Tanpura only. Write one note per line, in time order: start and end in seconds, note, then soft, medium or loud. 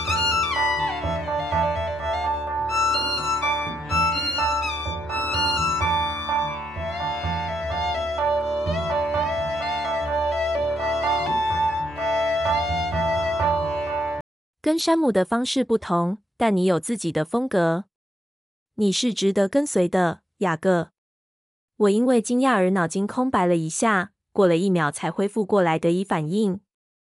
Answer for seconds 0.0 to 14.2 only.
0.00 1.97 D2 medium
0.00 0.15 A2 medium
0.00 0.76 D3 medium
0.16 2.57 A2 medium
0.76 1.37 D3 medium
1.37 3.18 D3 medium
1.97 4.38 D2 medium
2.58 4.98 A2 medium
3.18 3.78 D3 medium
3.78 5.58 D3 medium
4.39 7.60 D2 medium
4.98 5.82 A2 medium
5.58 6.41 D3 medium
5.82 8.21 A2 soft
6.41 7.01 D3 medium
7.01 8.80 D3 medium
7.60 9.99 D2 medium
8.21 10.59 A2 medium
8.80 9.40 D3 medium
9.40 11.19 D3 medium
10.00 12.38 D2 medium
10.60 12.97 A2 medium
11.19 11.79 D3 medium
11.79 13.58 D3 medium
12.38 14.21 D2 medium
12.98 14.21 A2 medium
13.58 14.18 D3 medium
14.18 14.21 D3 medium